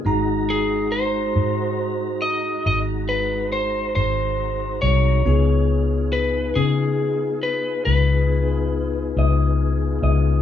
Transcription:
X:1
M:12/8
L:1/8
Q:3/8=46
K:Db
V:1 name="Clean electric guitar"
z12 | z8 z e2 e |]
V:2 name="Lead electric guitar"
z A c3 e e _c =c c2 d- | d2 _c A2 c c4- c z |]
V:3 name="Tine electric piano"
[A,EGb]12 | [_CEFA]12 |]
V:4 name="Tonewheel organ"
[A,EGb]12 | [_CEFA]12 |]
V:5 name="Fingered electric bass" clef=bass
A,,,3 A,,3 A,,,3 A,,,2 C,, | D,,3 D,3 D,,3 D,,2 D,, |]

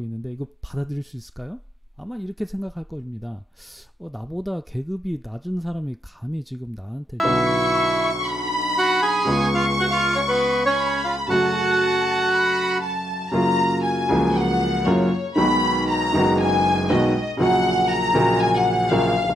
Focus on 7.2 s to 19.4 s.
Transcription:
X:1
M:4/4
L:1/16
Q:1/4=118
K:F#m
V:1 name="Violin section"
c'8 b8 | c'12 b4 | a8 b4 a4 | [K:F#] a4 g4 f4 c3 z |
b4 a4 g4 d3 z | f4 a4 g f3 e3 z |]
V:2 name="Bandoneon"
[Ee]6- [Ee] z4 z [Ff]2 [Gg]2- | [Gg]2 [^E^e]2 [Ff] [Ee]2 [Cc] [B,B]3 [Cc]3 [Ee]2 | [Ff]12 z4 | [K:F#] z16 |
z16 | z16 |]
V:3 name="Grand piano" clef=bass
[B,,,B,,D,F,B,F]16 | [C,,C,G,B,^E]16 | [F,,C,F,A,F]16 | [K:F#] [F,,C,F,A,E]6 [C,,C,E,F,A,]6 [F,,C,F,A,E]2 z2 |
[B,,,B,,D,G,B,F]6 [F,,,F,,D,G,B,F]6 [B,,,B,,D,G,B,F]2 z2 | [A,,,A,,C,F,A,F]6 [A,,,A,,C,F,A,F]6 [A,,,A,,C,F,A,F]2 z/2 A,,,/2 B,,,/2 z/2 |]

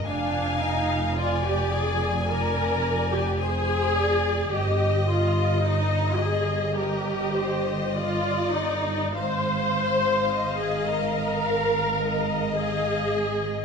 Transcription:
X:1
M:4/4
L:1/16
Q:1/4=53
K:Eb
V:1 name="Violin section"
a4 a8 a4 | e4 e4 e8 | f12 f2 e2 |]
V:2 name="Violin section"
f4 d4 d4 c2 d2 | e8 B2 c2 d4 | c4 e4 f2 e6 |]
V:3 name="Viola section"
D2 E2 F G A2 B3 G A4 | G2 F2 E2 A2 G4 F2 E2 | c4- c A B6 A4 |]
V:4 name="Cello section" clef=bass
F,,16 | G,,16 | A,,16 |]
V:5 name="Double bass section" clef=bass
F,,,16 | G,,,16 | A,,,16 |]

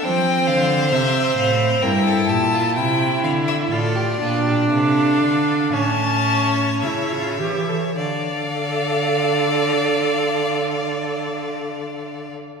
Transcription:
X:1
M:4/4
L:1/16
Q:1/4=56
K:Dm
V:1 name="Violin"
g2 f2 e2 f2 g2 a2 g2 f e | d4 f4 a4 e4 | f16 |]
V:2 name="Violin"
c8 B A G F E4 | A G F G A4 ^c8 | d16 |]
V:3 name="Viola"
C4 C4 E4 E4 | F2 D6 ^C4 E F G A | A16 |]
V:4 name="Cello" clef=bass
F,2 D,2 C,2 A,,2 G,,2 B,,2 C,2 D,2 | A,,2 B,,2 C,2 D,2 A,,4 ^C,2 E,2 | D,16 |]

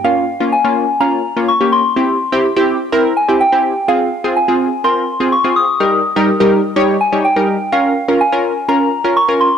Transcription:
X:1
M:4/4
L:1/16
Q:1/4=125
K:Bbdor
V:1 name="Synth bell"
f4 a4 b4 d'2 c'2- | c'6 z4 a2 g4 | f4 a4 c'4 d'2 e'2- | e'6 z4 a2 g4 |
f4 a4 b4 d'2 c'2 |]
V:2 name="Analog polysynth"
[B,DF]2 z [B,DF] z [B,DF]2 z [B,DF]2 z [B,DF] z [B,DG]2 z | [C=EG]2 z [CEG] z [CEG]2 z [CEB]2 z [CEG] z [CEG]2 z | [CFA]2 z [CFA] z [CFA]2 z [CFB]2 z [CFA] z [CFA]2 z | [G,EGB]2 z [G,EGB] z [G,EGB]2 z [G,EGd]2 z [G,EGd] z [G,EGB]2 z |
[DFB]2 z [DFB] z [DFB]2 z [DFB]2 z [DFB] z [DFB]2 z |]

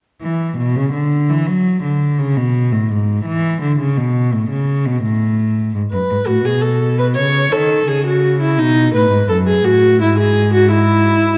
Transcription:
X:1
M:4/4
L:1/16
Q:1/4=84
K:Bdor
V:1 name="Viola"
z16 | z16 | z B2 F G A2 B c2 A2 G F2 E | ^D2 B2 A G F2 E G2 F E4 |]
V:2 name="Cello" clef=bass
z E,2 B,, C, D,2 E, F,2 D,2 C, B,,2 A,, | G,,2 E,2 D, C, B,,2 A,, C,2 B,, A,,4 | G,, F,, G,, A,, B,,4 C,2 ^D,2 C,4 | B,,2 A,, G,, F,,2 A,,2 G,,8 |]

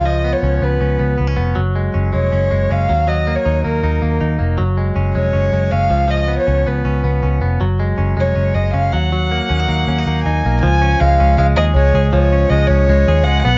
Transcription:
X:1
M:4/4
L:1/16
Q:1/4=159
K:C#mix
V:1 name="Violin"
d3 c3 B6 z4 | z6 c6 e4 | d3 c3 A6 z4 | z6 c6 e4 |
d3 c3 B6 z4 | z6 c4 d2 e2 f2- | f12 g4 | g4 e4 e2 d2 c4 |
c4 d2 c6 f2 f2 |]
V:2 name="Clean electric guitar"
E,2 B,2 C2 B,2 C2 B,2 B, C B,2 | F,2 G,2 C2 G,2 C2 G,2 C2 F,2 | F,2 A,2 D2 A,2 D2 A,2 D2 A,2 | F,2 G,2 C2 G,2 C2 G,2 C2 E,2 |
E,2 B,2 C2 B,2 C2 B,2 C2 B,2 | F,2 G,2 C2 G,2 C2 G,2 C2 F,2 | F,2 A,2 C D A,2 C D A,2 D2 A,2 | E,2 C2 G,2 C2 G,2 G2 G,2 G2 |
E,2 C2 G,2 C2 G,2 G2 G,2 B,2 |]
V:3 name="Picked electric bass" clef=bass
C,,4 C,,2 C,,2 C,,2 C,,2 C,,2 E,,,2 | F,,,4 F,,,2 E,,,2 F,,,2 F,,,2 F,,,2 D,,2- | D,,4 D,,2 D,,2 D,,2 D,,2 D,,2 E,,,2 | F,,,4 F,,,2 E,,,2 F,,,2 F,,,2 F,,,2 C,,2- |
C,,4 C,,2 C,,2 C,,2 C,,2 C,,2 E,,,2 | F,,,4 F,,,2 E,,,2 F,,,2 F,,,2 F,,,2 D,,2- | D,,4 D,,2 D,,2 D,,2 D,,2 D,,2 B,,,2 | C,,4 C,,2 C,,2 C,,2 D,,2 C,,2 C,,2 |
C,,4 C,,2 C,,2 C,,2 D,,2 C,,2 B,,,2 |]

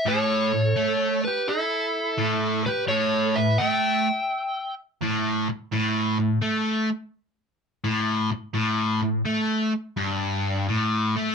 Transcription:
X:1
M:4/4
L:1/8
Q:"Swing" 1/4=85
K:Amix
V:1 name="Electric slide guitar"
c3 B A3 B | c e g3 z3 | z8 | z8 |]
V:2 name="Lead electric guitar"
A3 G E3 G | A B e3 z3 | z8 | z8 |]
V:3 name="Distorted electric guitar" clef=bass
A,, A,, A, z3 A,, z | A,, A,, A, z3 A,, z | A,, A,, A, z3 A,, z | A,, A,, A, z G,,2 A,, A, |]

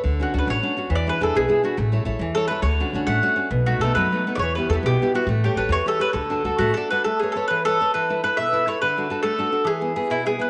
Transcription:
X:1
M:6/8
L:1/16
Q:3/8=137
K:D
V:1 name="Mandolin"
z2 F2 B2 c6 | d2 B2 A2 ^G4 F2 | z8 A2 B2 | c6 f6 |
z2 F2 A2 B4- B3/2 d/2 | c2 B2 A2 G4 F2 | z2 G2 B2 c2 A2 B2 | A6 F2 A2 B2 |
[K:A] A2 G2 A2 B2 A4 | B4 B2 e4 c2 | B6 A6 | G6 E2 G2 B2 |]
V:2 name="Nylon-string guitar"
D,2 [CDF]2 [CDF]2 A,2 [CDF]2 [CDF]2 | E,2 [DE^G]2 [DEG]2 B,,2 [DEG]2 [DEG]2 | A,2 [EAc]2 [EAc]2 E,2 [EAc]2 [EAc]2 | D,2 [CDF]2 [CDF]2 A,2 [CDF]2 [CDF]2 |
B,,2 [A,B,^D]2 [A,B,D]2 F,2 [A,B,D]2 [A,B,D]2 | E,2 [B,EG]2 [B,EG]2 B,,2 [B,EG]2 [B,EG]2 | A,2 [GAc]2 [GAc]2 E,2 [GAc]2 [GAc]2 | D,2 [DFA]2 [DFA]2 A,2 [DFAd]2 [DFAf]2 |
[K:A] A,2 [ABc]2 [ABc]2 E,2 [ABc]2 [ABc]2 | E,2 [EAB]2 [EAB]2 B,,2 [EAB]2 [EAB]2 | D,2 [DFA]2 [DFA]2 A,2 [DFA]2 [DFA]2 | E,2 [B,EG]2 [B,EG]2 B,,2 [B,EG]2 [B,EG]2 |]
V:3 name="Upright bass" clef=bass
D,,4 D,,2 A,,,2 z4 | E,,4 E,,2 B,,,2 z4 | A,,,4 A,,,2 E,,2 z4 | D,,4 D,,2 A,,,2 z4 |
B,,,4 B,,,2 F,,2 z4 | E,,4 E,,2 B,,,2 z4 | A,,,4 A,,,2 E,,2 z4 | D,,4 D,,2 A,,,2 z4 |
[K:A] z12 | z12 | z12 | z12 |]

